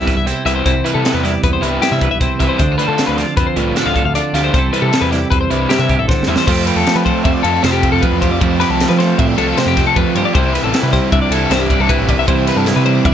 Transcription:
Already playing: G2 E3 G3 B3 C4 E4 E5
0.00 E4
0.07 B4, kick, snare, closed hi-hat
0.16 C2 E5
0.26 C3 E4 C5, closed hi-hat
0.45 C2 E3 G3 C4 E4 B4 E5, closed hi-hat
0.56 C5
0.65 C2 C3 E4 C5, kick, closed hi-hat
0.85 E3 G3 C4 E4 B4, closed hi-hat
0.94 C3 A4
1.04 E3 G3 B3 C4 E4, snare, closed hi-hat
1.14 E2 B4
1.24 G3 E4 D5, snare, closed hi-hat
1.43 E2 B3 B4, kick, closed hi-hat
1.53 C5
1.62 C2 G2 E3 G3 C4 E4 B4, closed hi-hat
1.81 E3 G3 C4 E4 G4, snare, closed hi-hat
1.92 C3 E5
2.01 B4, kick, closed hi-hat
2.11 B1 E5
2.21 C3 E4 C5, kick, closed hi-hat
2.40 C2 E3 G3 C4 E4 B4 E5, kick, closed hi-hat
2.49 C5
2.58 D2 D3 D4 C5, kick, closed hi-hat
2.72 F4
2.78 D3 A3 D4 F4 B4 C5, closed hi-hat
2.88 D3 A4
2.98 D3 A3 C4 D4 F4, snare, closed hi-hat
3.07 D2 B4
3.17 F3 F4 D5, snare, closed hi-hat
3.37 F2 C4 B4, kick, closed hi-hat
3.47 C5
3.56 C2 A2 D3 A3 D4 F4 B4, closed hi-hat
3.76 D3 A3 D4 F4 A4, snare, closed hi-hat
3.86 D2 F4 F5
3.96 A4, kick, closed hi-hat
4.05 D2 F5
4.15 D3 F4 D5, closed hi-hat
4.33 D2 D3 A3 D4 F4 G4 F5, snare, closed hi-hat
4.44 C5
4.54 C2 C3 G3 C4 C5, kick, closed hi-hat
4.58 E4 A4
4.73 E3 G3 C4 E4 A4 B4, closed hi-hat
4.82 C3 A4
4.92 E3 G3 C4 E4, snare, closed hi-hat
5.01 E2 B4
5.11 G3 E4 D5, snare, closed hi-hat
5.30 E2 C4 B4, kick, closed hi-hat
5.41 C5
5.50 C2 G2 E3 G3 C4 E4 B4, closed hi-hat
5.69 E3 G3 C4 E4 G4, snare, closed hi-hat
5.79 C3 E5
5.89 G4, kick, closed hi-hat
5.99 A1 A4 E5
6.08 D3 C5, kick, snare
6.23 snare
6.28 E2 E3 G3 C4 E4 E5
6.36 C5, snare
6.46 F2 F3 A3 C4 F4 C5, kick, crash
6.51 G4
6.66 G4 B4, ride
6.76 E2 A4
6.86 snare, ride
6.95 F3 B4
7.05 A3 C5, kick, ride
7.24 F2 C4 E5, kick, ride
7.34 D5
7.43 F2 F3 A3 C4 F4 A4, ride
7.63 F2 C3 F3 A3 C4 F4 C5, snare, ride
7.72 G4
7.83 C4, kick, ride
7.92 F2 A4
8.02 F3 B4, kick, ride
8.12 E2
8.21 G4 C5, kick, ride
8.31 F2 D5
8.40 F2 F3 A3 C4 F4 C5, kick, ride
8.60 G4 B4, snare, ride
8.69 C2 A4
8.80 snare, ride
8.89 F3 B4
8.99 A3 C5, snare, ride
9.18 A2 C4 E5, kick, ride
9.28 D5
9.37 C2 F3 A3 C4 D4 F4 A4, ride
9.57 C3 F3 A3 C4 F4 C5, snare, ride
9.66 F2 G4
9.77 C4, kick, snare, ride
9.87 A4
9.96 F2 F3 B4, kick, ride
10.16 G2 G4 C5, ride
10.25 D5
10.34 C2 C3 E3 G3 C4 E4 C5, kick, ride
10.54 B4, snare, ride
10.64 A1 A4
10.74 E4, snare, ride
10.83 C3 B4
10.93 G3 C5, kick, snare, ride
11.12 C2 D4 E5, kick, ride
11.22 D5
11.30 C2 C3 E3 G3 C4 E4 A4, ride
11.50 C2 G2 C3 E3 G3 C4 E4 C5, snare, ride
11.61 G4
11.70 D4, kick, ride
11.79 C2 A4
11.89 C3 E4 B4, kick, ride
11.99 A1
12.09 B4 D5, kick, ride
12.18 C2 E5
12.27 C2 C3 E3 G3 C4 E4 C5, kick, ride
12.47 B4, snare, ride
12.56 G2 A4
12.66 E4, snare, ride
12.76 C3 B4
12.86 G3 C5, ride
13.05 E2 D4 E5, kick, ride

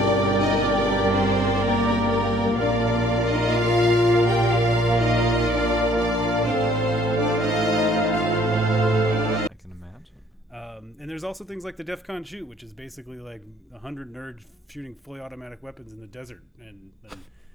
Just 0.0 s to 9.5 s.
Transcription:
Already playing: G1 G2 A#3 D4 G4 A#4 D5 G5
0.41 D#4 D#5
0.63 D4 D5
1.12 C4 C5
1.61 A#3 A#4
2.10 A#3 A#4
2.57 A#1 A#2 A#3 D4 F4 A#4 D5 F5
3.28 D#4 D#5
3.55 F4 F5
4.27 G4 G5
4.51 F4 F5
4.99 D#4 D#5
5.48 D4 D5
5.97 D4 D5
6.44 A1 A2 C4 F4 A4 C5 F5
7.18 D4 D5
7.40 D#4 D#5
8.14 F4 F5
8.37 C4 C5
9.09 D4 D5
9.33 D#5
9.38 D#4

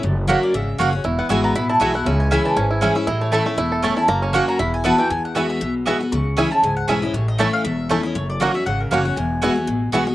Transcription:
0.03 F#1 F#2
0.27 F#3 A#3 C#4 F#4 C#5 E5 F#5
0.43 D5
0.54 G#1 C#3 E5
0.78 F#1 F#3 A#3 C#4 F#4 C#5 F#5
0.93 C#4 F#4
1.04 E1 E2 E4
1.19 B3 F#5
1.29 G#1 E3 G#3 B3 E4 F#4 E5 G#5
1.44 B3 A#5
1.55 A1 B2 E4 B5
1.69 E4 A5
1.80 B1 E3 G#3 B3 E4 F#4 E5 G#5
1.94 B3 E4 F#4 F#5
2.06 C#2 C#3 C#4 E5
2.20 G#5
2.31 E3 G#3 C#4 E4 G#4 E5 G#5 B5
2.45 E3 A5
2.56 G#1 G#2 C#4 G#5
2.71 E4
2.81 E3 G#3 C#4 E4 G#4 E5 G#5
2.95 C#4 E4 E5
3.07 A1 A2 E4 D#5
3.21 A3 C#5
3.32 E3 A3 C#4 E4 A4 C#5 E5 A5
3.46 A3 C#4 E4 E5
3.58 E1 E2 E4
3.72 A4
3.82 E3 A3 C#4 E4 C#5 A5
3.96 C#4 E4 A5
4.08 F#1 F#2 A#3 A#5
4.22 C#4 C#5
4.33 F#3 A#3 C#4 F#4 C#5 F#5
4.48 F#4 A#5
4.59 E1 E2 E4 B5
4.74 G#5
4.84 E3 B3 E4 F#4 B4 F#5 A5
4.98 E3 E4 F#4 G5
5.10 E2 G#5
5.25 F#5
5.35 E3 G#3 B3 E4 F#4 E5 G#5
5.50 E5
5.61 B1 B2
5.86 E3 G#3 B3 E4 F#4 E5 G#5
6.00 B3 F#4
6.12 C#2 C#3 C#6
6.37 E3 G#3 C#4 E4 G#4 E5 G#5
6.51 C#4 E4 A5
6.63 C#2 G#2 G#5
6.77 F#5
6.88 B1 E3 G#3 C#4 E4 G#4 E5 G#5
7.02 C#4 E4 D#5
7.14 A1 A2 C#5
7.28 D#5
7.38 E3 A3 C#4 E4 C#5 E5 A5
7.53 F5
7.65 E1 E2 E5
7.89 E3 A3 C#4 E4 C#5 A5
8.03 C#4 E4 D#5
8.15 F#1 F#2 C#5
8.30 D5
8.40 F#3 A#3 C#4 F#4 C#5 D#5 F#5
8.54 C#4 F#4 E5
8.66 G#1 C#3 F#5
8.80 A#4
8.91 F#1 F#3 A#3 C#4 F#4 C#5 F#5
9.05 C#4 F#4 F#5
9.16 E1 E2 G#5
9.42 E3 G#3 B3 E4 F#4 E5 G#5
9.56 B3 F#4
9.67 A1 B2
9.92 B1 E3 G#3 B3 E4 F#4 E5 G#5
10.07 B3 F#4 D#5

